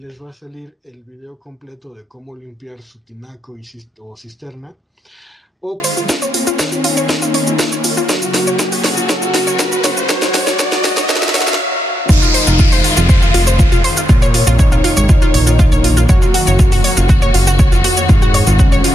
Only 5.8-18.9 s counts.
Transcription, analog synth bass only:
12.09 12.20 F1 loud
12.47 12.81 F1 medium
12.97 13.31 F1 medium
13.34 13.69 F1 loud
13.72 13.82 F1 medium
14.09 14.44 A#2 medium
14.47 14.81 A#1 medium
14.97 15.07 G#1 medium
15.34 15.69 A#1 medium
15.72 16.06 A#1 medium
16.47 16.81 F#1 medium
16.97 17.31 F#1 medium
17.34 17.69 F#1 loud
17.72 17.82 F#1 medium
18.09 18.44 G#2 medium
18.47 18.81 G#1 medium

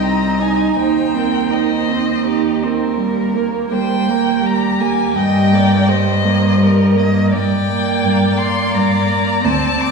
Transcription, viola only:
0.02 0.40 C4 soft
0.39 0.77 D#4 soft
0.78 1.16 D#4 soft
1.15 1.52 C4 soft
1.51 1.90 D#4 soft
1.88 2.26 C4 soft
2.27 2.64 D#4 soft
2.63 2.99 C4 soft
3.00 3.37 G3 soft
3.35 3.73 A#3 soft
3.71 4.10 G3 soft
4.08 4.44 A#3 soft
4.44 4.82 G3 soft
4.81 5.16 A#3 soft
5.17 5.54 G3 soft
5.53 5.90 A#3 soft
5.88 6.26 G3 soft
6.24 6.60 A#3 soft
6.60 6.97 G3 soft
6.96 7.32 A#3 soft
7.69 8.37 A#3 soft
8.38 9.08 A#3 soft
9.08 9.43 A#3 soft
9.43 9.79 C4 soft
9.80 9.91 C4 soft

